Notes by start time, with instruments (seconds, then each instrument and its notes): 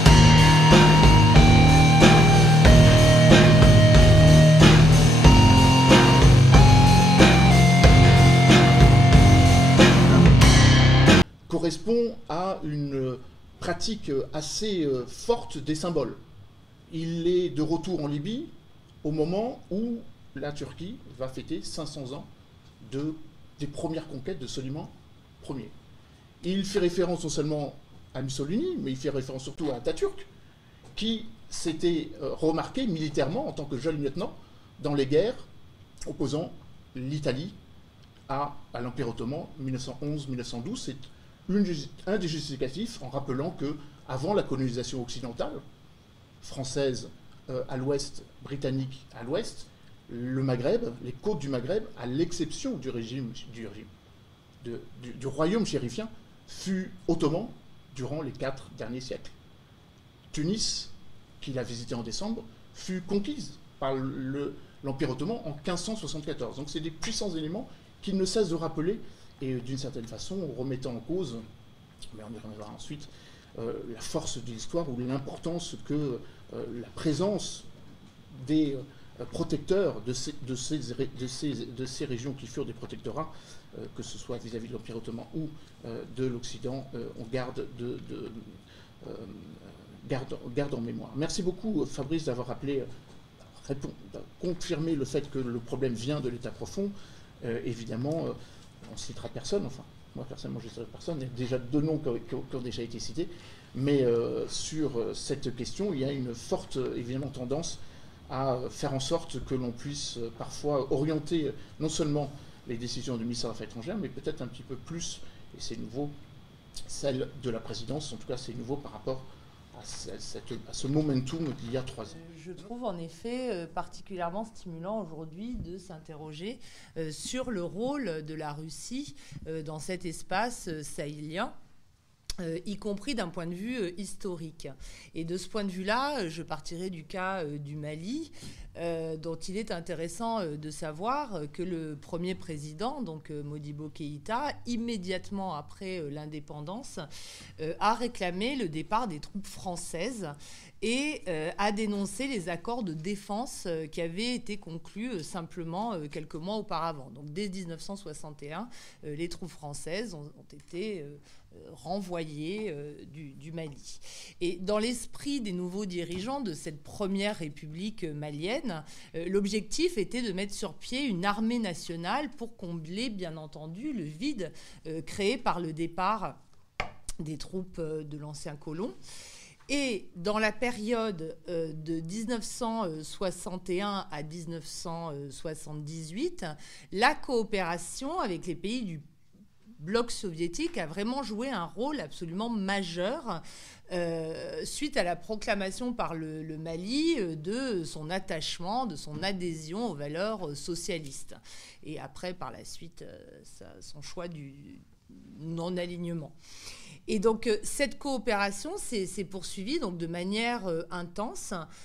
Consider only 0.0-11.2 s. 0.05 picked electric bass D#1, distorted electric guitar D#2 A#2 D#3, tonewheel organ D#3 A#3 F4, lead electric guitar A#5, kick, crash
0.23 snare
0.38 open hi-hat
0.70 picked electric bass G#1, snare, open hi-hat
1.03 kick, open hi-hat
1.35 picked electric bass D#1, distorted electric guitar D#2 A#2 D#3, lead electric guitar G5, kick, open hi-hat
1.68 open hi-hat
2.00 picked electric bass A#1, snare, open hi-hat
2.32 open hi-hat
2.65 picked electric bass D#1, distorted electric guitar D#2 A#2 D#3, lead electric guitar D#5, kick, open hi-hat
2.83 snare
2.98 open hi-hat
3.29 picked electric bass G#1, lead electric guitar D#5, snare, open hi-hat
3.62 kick, open hi-hat
3.94 picked electric bass D#1, distorted electric guitar D#2 A#2 D#3, kick, open hi-hat
4.27 open hi-hat
4.60 picked electric bass E1, snare, open hi-hat
4.92 open hi-hat
5.23 picked electric bass F1, distorted electric guitar F2 C3 F3, tonewheel organ F3 G3 C4, lead electric guitar A#5, kick, open hi-hat
5.57 open hi-hat
5.89 picked electric bass A#1, snare, open hi-hat
6.22 kick, open hi-hat
6.53 picked electric bass F1, distorted electric guitar F2 C3 F3, lead electric guitar G#5, kick, open hi-hat
6.86 open hi-hat
7.18 picked electric bass C2, lead electric guitar G5, snare, open hi-hat
7.51 lead electric guitar F5, open hi-hat
7.83 picked electric bass F1, distorted electric guitar F2 C3 F3, tonewheel organ A#3, kick, open hi-hat
8.02 snare
8.16 open hi-hat
8.48 picked electric bass A#1, snare, open hi-hat
8.80 kick, open hi-hat
9.11 picked electric bass F1, distorted electric guitar F2 C3 F3, kick, open hi-hat
9.45 open hi-hat
9.77 picked electric bass A#1, snare, open hi-hat
10.10 high tom
10.26 kick
10.41 picked electric bass C1, distorted electric guitar C2 G2 C3, tonewheel organ C4 G4 C5, kick, crash
11.06 picked electric bass F1, distorted electric guitar F2 C3 F3, tonewheel organ F3 G4, snare, open hi-hat